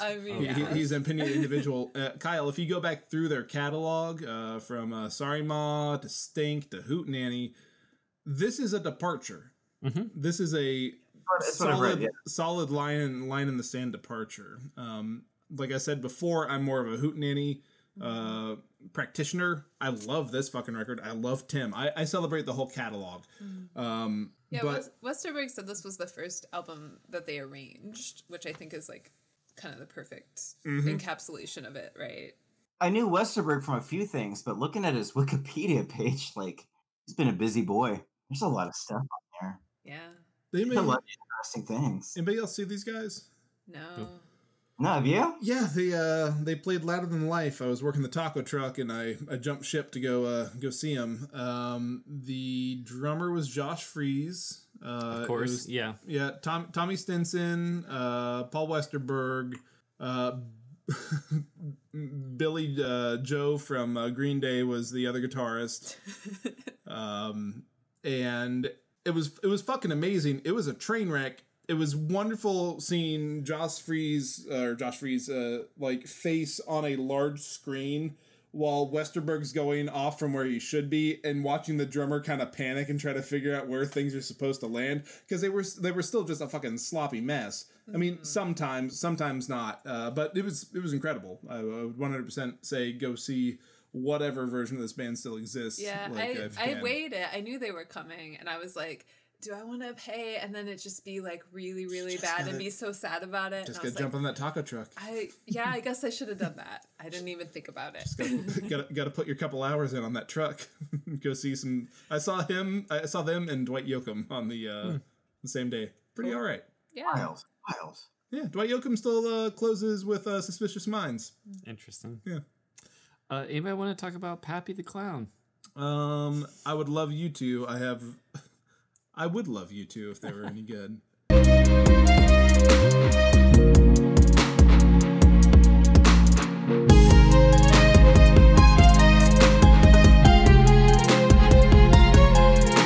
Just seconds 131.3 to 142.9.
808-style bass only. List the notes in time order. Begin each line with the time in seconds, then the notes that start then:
Already playing: C2
131.86 C2
132.18 C2
132.81 C3
133.07 C2
133.33 C2
133.54 A#1
133.75 A#1
134.17 A#1
134.59 A#1
135.22 A#1
135.53 A#1
135.95 A#1
136.90 G#1
137.11 G#1
137.95 G#1
138.15 G#1
138.37 G#1
138.57 G#1
138.78 G#1
139.62 G#1
139.83 G#1
140.04 G#1
140.25 F1
140.46 F1
141.30 F1
141.51 F1
141.72 F1
141.93 F1
142.14 F1